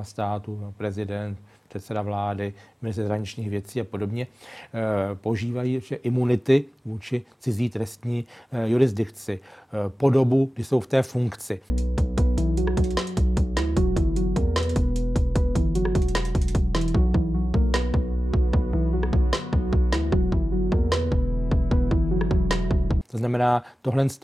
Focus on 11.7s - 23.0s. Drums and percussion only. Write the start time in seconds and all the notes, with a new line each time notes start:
11.78 closed hi-hat
11.98 kick, closed hi-hat
12.18 kick, closed hi-hat
12.38 closed hi-hat
12.57 closed hi-hat
12.67 cross-stick
12.77 kick, closed hi-hat
12.84 closed hi-hat
12.91 closed hi-hat
12.97 snare, closed hi-hat
13.07 closed hi-hat
13.17 kick, closed hi-hat
13.37 kick, closed hi-hat
13.57 snare, closed hi-hat
13.77 kick, closed hi-hat
13.96 kick, closed hi-hat
14.16 closed hi-hat
14.36 kick, closed hi-hat
14.56 snare, closed hi-hat
14.63 closed hi-hat
14.69 closed hi-hat
14.76 kick, closed hi-hat
14.96 closed hi-hat
15.16 kick, closed hi-hat
15.36 kick, closed hi-hat
15.55 kick, closed hi-hat
15.75 closed hi-hat
15.85 cross-stick
15.95 kick, closed hi-hat
16.02 closed hi-hat
16.08 closed hi-hat
16.15 snare, closed hi-hat
16.25 closed hi-hat
16.35 kick, closed hi-hat
16.42 closed hi-hat
16.48 closed hi-hat
16.55 kick, closed hi-hat
16.75 snare, closed hi-hat
16.81 closed hi-hat
16.88 closed hi-hat
16.94 kick
17.14 kick
17.54 kick
17.74 snare
17.94 kick
18.34 kick
18.53 kick
19.03 cross-stick
19.13 kick
19.33 snare
19.53 kick
19.73 kick
19.92 snare
20.12 kick
20.32 kick
20.72 kick
20.92 snare
21.12 kick
21.51 kick
21.71 kick
21.91 kick
22.21 cross-stick
22.31 kick
22.51 snare
22.71 kick
22.91 kick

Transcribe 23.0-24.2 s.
To znamená, tohle